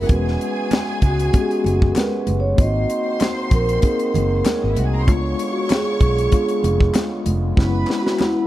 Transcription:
Already playing: C#3 E3 G#3 B3 C#4 E4 F#4
0.01 F#4 F#5
0.07 E1 G#3 B3 C#4 G#4 G#5, kick, closed hi-hat, muted conga
0.11 F#4 B4
0.28 snare
0.41 closed hi-hat
0.71 snare, clap, closed hi-hat, high conga
1.02 C#2, kick, closed hi-hat
1.06 F#4
1.19 closed hi-hat
1.33 G#3 B3 C#4 G4, kick, closed hi-hat, muted conga
1.41 G#4
1.51 closed hi-hat
1.64 F#1, closed hi-hat, muted conga
1.82 kick
1.92 A#4, clap
1.96 B4, snare, closed hi-hat, high conga
2.27 F#1, closed hi-hat, high conga
2.40 C#5
2.56 G#1 D#3 A#3 C4 D#4 F4 C5 C6, kick, closed hi-hat, muted conga
2.61 D#5
2.65 F#4
2.90 closed hi-hat
3.20 snare, clap, closed hi-hat, high conga
3.51 A#1 A#4, kick, closed hi-hat
3.69 closed hi-hat
3.81 A#3 C4 D#4 G#4, kick, closed hi-hat
3.99 closed hi-hat
4.14 F#1, closed hi-hat, muted conga, low conga
4.45 snare, clap, closed hi-hat, high conga
4.54 C#4 C#5
4.63 G#1 D#4 D#5
4.70 E4 E5
4.76 C2 F#4 F#5, closed hi-hat, high conga
4.86 G#4 G#5
4.95 A#4 A#5
5.02 C5 C6
5.06 C#2 C#3 D3 G#3 B3 D4 F4 C#5 C#6, kick, closed hi-hat, muted conga
5.39 closed hi-hat
5.51 F#4
5.70 G#4, snare, clap, closed hi-hat, high conga
6.00 B1 G#4, kick, closed hi-hat
6.18 closed hi-hat
6.31 G#3 B3 D4 F4, kick, closed hi-hat
6.49 closed hi-hat
6.64 F1, closed hi-hat, muted conga
6.80 kick
6.94 snare, clap, closed hi-hat, high conga
7.26 F1, closed hi-hat, high conga
7.56 F#1 E3 F#3 G#3 B3 C#4 E4 F#4 B4 B5, kick, snare, muted conga
7.87 snare, clap
8.02 F#4
8.07 snare
8.19 snare, clap, high conga
8.23 E4

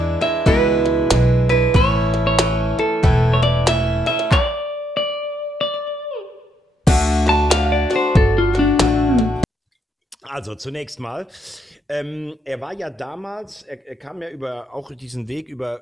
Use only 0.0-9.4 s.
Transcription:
Already playing: E2 E3 G#3 D4 E4 D5
0.21 E3 G#3 D4 E4 E5, snare
0.46 C#2 E2 B2 E3 G#3 D4 E4 B4, kick, snare
0.86 snare
1.10 B1 E3 G#3 D4 E4, snare, hi-hat pedal
1.49 E3 G#3 D4 E4 B4, snare
1.74 A1 A2 E3 A3 C#4 E4 C#5, kick, snare
2.14 snare
2.27 C#5
2.39 E3 A3 C#4 E4, snare, hi-hat pedal
2.79 A4, snare
3.03 E1 A2 E3 A3 E4, kick, snare
3.34 C#5
3.43 D5, snare
3.66 E3 A3 C#4 E4 E5, snare, hi-hat pedal
4.06 A3 C#4 E4 E5, snare
4.19 snare
4.31 D5, kick, clap
4.97 D5
5.61 D5
6.87 D2 D3 A3 D4 F#4, kick, snare, crash
7.26 A3 D4 F#4 A5, snare
7.50 D3 A3 D4 F#4 F5, snare, hi-hat pedal
7.72 D5
7.90 A3 D4 F#4, snare
7.96 C5
8.15 G1 A4, kick, snare
8.38 F4
8.53 A3 D4 F#4, snare
8.59 D4
8.79 A1 D3 A3 D4 F#4, snare, hi-hat pedal
9.19 snare

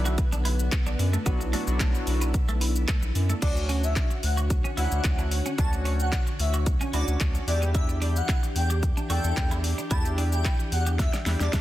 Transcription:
Already playing: B1 D3 F#3 B3 D4 E4 F#4
0.05 F#4, shaker
0.18 muted clean electric guitar stroke, kick, closed hi-hat, shaker
0.32 B1 D4, shaker
0.45 E4, open hi-hat, shaker
0.59 shaker
0.72 kick, clap, closed hi-hat, shaker
0.86 B1 D4, shaker
0.99 F#2, muted clean electric guitar stroke, open hi-hat, shaker
1.13 A3, shaker
1.26 B1 F#3 B3 D4 E4 F#4, kick, closed hi-hat, shaker
1.41 muted clean electric guitar stroke, shaker
1.53 F#3 A3 B3 D4 F#4, open hi-hat, shaker
1.67 B1 F#3 B3 D4 F#4, shaker
1.80 A3, kick, clap, closed hi-hat, shaker
1.95 muted clean electric guitar stroke, shaker
2.07 B1, open hi-hat, shaker
2.21 B3, shaker
2.34 muted clean electric guitar stroke, kick, closed hi-hat, shaker
2.49 B1 A3, shaker
2.61 B3, open hi-hat, shaker
2.76 shaker
2.88 A3, kick, clap, closed hi-hat, shaker
3.03 B1, muted clean electric guitar stroke, shaker
3.15 F#2, open hi-hat, shaker
3.30 A3, shaker
3.42 D2 D3 C#4 D4 F#4 C#5 D5, kick, closed hi-hat, crash, shaker
3.56 muted clean electric guitar stroke, shaker
3.69 C#4, open hi-hat, shaker
3.84 E5, shaker
3.96 D4, kick, clap, closed hi-hat, shaker
4.10 muted clean electric guitar stroke, shaker
4.23 D2 F#5, open hi-hat, shaker
4.37 F#4, shaker
4.50 muted clean electric guitar stroke, kick, closed hi-hat, shaker
4.64 C#4, shaker
4.77 D2 C#4 D4 E4 F#5, open hi-hat, shaker
4.92 D2, shaker
5.04 D2, kick, clap, closed hi-hat, shaker
5.19 D4, shaker
5.31 muted clean electric guitar stroke, open hi-hat, shaker
5.46 C#4, shaker
5.58 D2 C#4 D4 F#4 A5, kick, closed hi-hat, shaker
5.73 muted clean electric guitar stroke, shaker
5.85 C#4, open hi-hat, shaker
6.00 F#5, shaker
6.12 D4, kick, clap, closed hi-hat, shaker
6.27 muted clean electric guitar stroke, shaker
6.40 D2 E5, open hi-hat, shaker
6.54 F#4, shaker
6.66 muted clean electric guitar stroke, kick, closed hi-hat, shaker
6.81 C#4, shaker
6.93 D2 C#4 D4 E4 F#4 D5, open hi-hat, shaker
7.08 D2, shaker
7.20 D2 D4, kick, clap, closed hi-hat, shaker
7.35 muted clean electric guitar stroke, shaker
7.47 E2 E3 D4 E4 G4 D5, open hi-hat, shaker
7.62 B3, shaker
7.75 E4 E5, kick, closed hi-hat, shaker
7.89 muted clean electric guitar stroke, shaker
8.02 D4, open hi-hat, shaker
8.16 F#5, shaker
8.29 E4, kick, clap, closed hi-hat, shaker
8.43 muted clean electric guitar stroke, shaker
8.56 E2 G5, open hi-hat, shaker
8.70 G4, shaker
8.83 muted clean electric guitar stroke, kick, closed hi-hat, shaker
8.97 D4, shaker
9.09 E2 D4 E4 F#4 A4 G5, open hi-hat, shaker
9.24 E2, shaker
9.37 E2, kick, clap, closed hi-hat, shaker
9.51 E4, shaker
9.64 muted clean electric guitar stroke, open hi-hat, shaker
9.78 D4, shaker
9.90 E2 D4 E4 G4 A5, kick, closed hi-hat, shaker
10.05 muted clean electric guitar stroke, shaker
10.18 D4, open hi-hat, shaker
10.32 G5, shaker
10.45 E4, kick, clap, closed hi-hat, shaker
10.59 muted clean electric guitar stroke, shaker
10.72 E2 F#5, open hi-hat, shaker
10.86 G4, shaker
10.99 E5, muted clean electric guitar stroke, kick, snare, closed hi-hat, shaker
11.13 D4, snare, shaker
11.26 E2 D4 E4 G4, snare, open hi-hat, shaker
11.40 E2 D5, snare, shaker
11.53 E2 D4, kick, snare, closed hi-hat, shaker

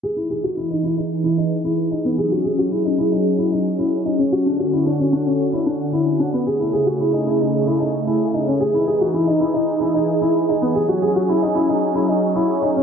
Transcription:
0.03 E3 D#4 G#4
0.17 E4
0.30 G#4
0.44 F#4
0.57 E4
0.70 D#4
0.83 E4
0.97 D#4
1.24 E4
1.38 D#4
1.65 E4
1.91 D#4
2.05 B3
2.18 F#3 C#4 G#4
2.32 F#4
2.45 G#4
2.58 F#4
2.71 E4
2.85 D#4
2.98 E4
3.12 D#4
3.38 E4
3.52 D#4
3.79 E4
4.06 D#4
4.19 C#4
4.32 D3 F#4
4.46 D4
4.59 F#4
4.73 E4
4.86 D4
4.99 C#4
5.13 D4
5.26 C#4
5.53 E4
5.66 D4
5.93 E4
6.20 D4
6.33 B3
6.47 C#3 A3 G#4
6.60 E4
6.73 G#4
6.87 F#4
7.00 E4
7.13 D#4
7.27 E4
7.40 D#4
7.67 E4
7.80 D#4
8.07 E4
8.34 D#4
8.47 C#4
8.60 E3 D#4 G#4
8.74 E4
8.87 G#4
9.01 F#4
9.14 E4
9.27 D#4
9.41 E4
9.54 D#4
9.81 E4
9.94 D#4
10.22 E4
10.49 D#4
10.62 B3
10.75 F#3 C#4 G#4
10.89 F#4
11.02 G#4
11.16 F#4
11.29 E4
11.42 D#4
11.55 E4
11.69 D#4
11.95 E4
12.09 D#4
12.36 E4
12.63 D#4
12.77 C#4

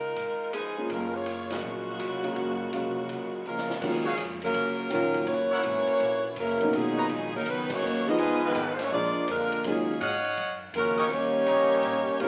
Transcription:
Already playing: C#2 G#3 D#4 F4 A#4
0.16 G#1, kick, ride
0.53 F3 B3 D#4 G#4, cross-stick, hi-hat pedal, ride
0.76 G#3 A#3 C#4 F4
0.89 F#1 G#3 C#4 F4 A#4, kick, ride
1.14 A#3 F4 G#4 C#5
1.26 hi-hat pedal, ride
1.50 A#2 C#3 F#3 G#3 A#3 F#4, snare, ride
1.62 A#1
1.99 F1, cross-stick, hi-hat pedal, ride
2.23 G#3 A#3 C#4 F5, ride
2.36 F#1, kick, ride
2.72 F1 G#3 A#3 C#4 F5, hi-hat pedal, ride
3.09 C#2, kick, ride
3.45 C#3 F3 G#3 A#3 C#4 F4 A#4, hi-hat pedal
3.58 snare
3.70 snare
3.79 D#2 A#2 C#3 D#3 F#3 G#3 A#3 F#4, kick, crash
3.83 F#3 C#4 F4 G#4
4.06 D#4 F#4 C#5 F5
4.17 F2, kick, hi-hat pedal, ride
4.42 C#3 F#3 A#3 C#4 F4 A#4, ride
4.54 C#2, kick, ride
4.89 A#1 C#3 D#3 F#3 A#3 C#4 F4 A#4, kick, hi-hat pedal, ride
5.14 ride
5.27 F#1 E3 A#3 C#4 E4 F#4 C#5, kick, ride
5.52 E4 A#4 C#5 F#5
5.63 G#1, kick, hi-hat pedal, ride
5.87 muted upright bass stroke, ride
6.00 A#1, kick, ride
6.36 F#1 C#3 E3 A#3 E4, kick, hi-hat pedal, ride
6.40 F#3 C#4 A#4
6.60 B2 F#3 A#3 C#4 D#4, ride
6.73 B1 A#2 D#3 F#3 G#3 C#4 D#4 G#4, kick, ride
6.97 D#4 B4 C#5 A#5
7.09 A#1, kick, hi-hat pedal, ride
7.34 D#3 F#3 A#3 C#4 D#4 A#4, kick
7.46 C#2 D#3 F#3 B3 C#4 D#4 B4, kick, ride
7.70 F#3 A#3 C#4 D#4 F#4 C#5, kick, crash
7.82 D#2, hi-hat pedal
8.06 F3 G#3 B3 D#4 F4 G#4 D#5
8.18 F2 F4 B4 D#5 G#5, kick, ride
8.42 D#3 G#3 B3 D#4 F4 B4
8.55 G#2, kick, hi-hat pedal, ride
8.73 C5
8.79 A#3 C#4 D#4 F#4 C#5, snare, ride
8.92 A#2 F3 G#3 A#3 D4 F4 G#4 D5, kick
9.16 muted upright bass stroke
9.28 F2 D3 F3 G#3 A#3 D4 F4 A#4, kick, hi-hat pedal, ride
9.52 ride
9.64 D#2 A#2 C#3 F#3 G#3 A#3 C#4 D#4 F4 G#4, kick, ride
10.01 G#2 C#5 D#5 F5 F#5, kick, hi-hat pedal, ride
10.25 ride
10.37 F#2, kick, ride
10.74 F2 C#3 D#3 A#3 C#4 F4 F#4 A#4, kick, hi-hat pedal, ride
10.98 G4 C#5 D#5 C#6, kick
11.10 D#2 G3 A#3 C#4 D#4 G4 C#5, kick, ride
11.46 C#2 G4 C#5 D#5 A#5, kick, hi-hat pedal, ride
11.83 A#1, kick, ride
12.08 muted upright bass stroke
12.20 G1 C#3 G3 A#3 C#4 D#4 F4 A#4, kick, hi-hat pedal, ride

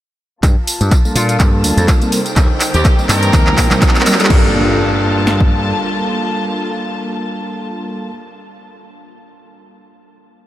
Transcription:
0.43 G2 A#3 F4 A5, kick, clap, closed hi-hat, tambourine, riser
0.67 open hi-hat, tambourine
0.81 G2, closed hi-hat, tambourine
0.91 kick, clap, closed hi-hat, tambourine
1.05 G3 A#3 D4 F4 A4, tambourine
1.15 A#2 F4, open hi-hat, tambourine
1.29 F4, closed hi-hat, tambourine
1.40 G2 G3 A#3 A4, kick, clap, closed hi-hat, tambourine
1.53 G3 A#3 D4 F4 A4
1.64 D2, open hi-hat, tambourine
1.77 F2, closed hi-hat, tambourine
1.88 kick, clap, closed hi-hat, tambourine
2.01 G3 A#3 C4 D#4 A#4, closed hi-hat, tambourine
2.12 D#4 C5 G5, open hi-hat, tambourine
2.26 closed hi-hat, tambourine
2.36 D#2, kick, clap, closed hi-hat, tambourine
2.60 clap, open hi-hat, tambourine
2.74 D#2 G4, closed hi-hat, tambourine
2.85 G4, kick, clap, closed hi-hat, tambourine
2.98 G3 A#3 C4 D#4 A#4, tambourine
3.09 G2 A#4, clap, open hi-hat, tambourine
3.23 closed hi-hat, tambourine
3.33 D#2 G3 A#3 C4 D#4 A#4, kick, clap, closed hi-hat, tambourine
3.47 clap
3.57 A#1 G3 A#3 C4 D#4, kick, clap, open hi-hat, tambourine
3.71 C2, clap, closed hi-hat, tambourine
3.82 kick, clap, closed hi-hat, tambourine
3.89 clap
3.95 clap, closed hi-hat, tambourine
4.01 clap
4.05 G3 A#3 C4 D#4 A#4, clap, open hi-hat, tambourine
4.13 clap
4.19 G3 A#3 D4 F4 A4, clap, closed hi-hat, tambourine
4.25 clap
4.29 G2 A#3 D4 F4 A4 A5, kick, crash, impact
5.27 snare
5.41 kick

